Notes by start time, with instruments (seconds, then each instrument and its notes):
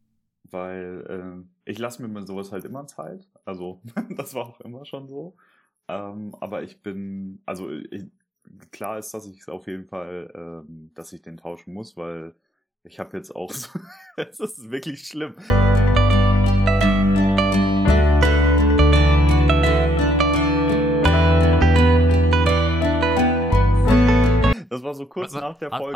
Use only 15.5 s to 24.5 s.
Already playing: fingered electric bass G1, nylon-string guitar G2, grand piano B3 G4 D5, clean electric guitar B4
15.75 nylon-string guitar B3
15.96 fingered electric bass G1, clean electric guitar D5
16.10 nylon-string guitar G3, clean electric guitar D5
16.46 nylon-string guitar G4
16.67 clean electric guitar E5
16.81 nylon-string guitar G2, clean electric guitar E5
17.16 nylon-string guitar D4
17.38 clean electric guitar D5
17.52 nylon-string guitar G3
17.85 fingered electric bass D2, nylon-string guitar D3, grand piano D4 F#4
17.89 grand piano E5
18.23 nylon-string guitar D3, clean electric guitar B4
18.58 nylon-string guitar A3
18.79 fingered electric bass D2, clean electric guitar D5
18.93 nylon-string guitar E3, clean electric guitar D5
19.29 nylon-string guitar F#4
19.50 clean electric guitar E5
19.63 nylon-string guitar D3, clean electric guitar E5
19.99 nylon-string guitar D4
20.20 clean electric guitar D5
20.33 nylon-string guitar E3
20.69 nylon-string guitar A3
21.03 fingered electric bass E2, nylon-string guitar E3, grand piano D4 G4, clean electric guitar B4
21.07 grand piano D5
21.13 grand piano E5
21.41 nylon-string guitar B3
21.62 fingered electric bass E2, clean electric guitar G4
21.76 nylon-string guitar B3, clean electric guitar B4
22.11 nylon-string guitar G4
22.33 clean electric guitar B4
22.46 nylon-string guitar E3, clean electric guitar D5
22.81 nylon-string guitar D4, grand piano E5
23.03 clean electric guitar B4
23.17 nylon-string guitar B3, grand piano G5
23.52 fingered electric bass G1, nylon-string guitar B3, grand piano B5
23.85 fingered electric bass A1, nylon-string guitar A3, grand piano B3 A4 C#5, cello B3
24.08 clean electric guitar A4
24.24 nylon-string guitar C#4
24.44 fingered electric bass A1, cello A3, clean electric guitar C#5